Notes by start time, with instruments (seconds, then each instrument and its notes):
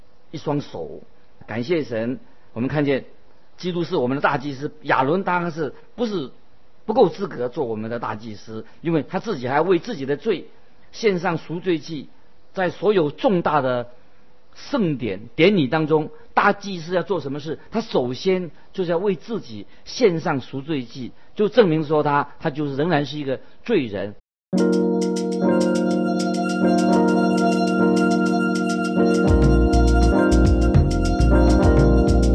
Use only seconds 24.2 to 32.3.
24.53 tine electric piano F#3 A#3 D#4
24.58 tine electric piano F4 A#4, synth texture F5, shaker
24.73 shaker
25.02 shaker
25.16 shaker
25.32 shaker
25.41 tine electric piano F#3 A#3 D#4
25.47 tine electric piano F4 C5
25.61 shaker
25.75 shaker
25.91 shaker
26.20 shaker
26.34 shaker
26.49 shaker
26.61 tine electric piano F#3 A#3 D#4 F4 C5
26.78 shaker
26.89 tine electric piano F#3 A#3 D#4, shaker
26.94 tine electric piano F4 A#4
27.08 shaker
27.38 shaker
27.52 shaker
27.67 shaker
27.79 tine electric piano F#3 A#3 D#4 F4 A#4
27.97 shaker
28.11 shaker
28.26 shaker
28.55 shaker
28.69 shaker
28.85 shaker
28.96 tine electric piano F#3 A#3 D#4 F4 A#4
29.14 shaker
29.23 tine electric piano G3 C4 D#4
29.28 analog synth bass A#1, tine electric piano F4 A#4, kick, shaker
29.42 high conga, shaker
29.72 analog synth bass A#1, shaker
29.87 shaker
30.01 low conga, shaker
30.12 tine electric piano G3 C4 D#4
30.17 tine electric piano F4 C5
30.31 analog synth bass A#1, shaker
30.45 kick, shaker
30.61 shaker
30.74 analog synth bass F1, kick, high conga
30.91 shaker
31.05 shaker
31.19 analog synth bass A#1, high conga, shaker
31.31 tine electric piano G3 C4 D#4 F4 C5
31.47 low conga, shaker
31.59 analog synth bass A#1, tine electric piano G3 C4 D#4, kick
31.64 tine electric piano F4 A#4, shaker
31.77 high conga, shaker
32.07 analog synth bass A#1, kick, shaker
32.23 shaker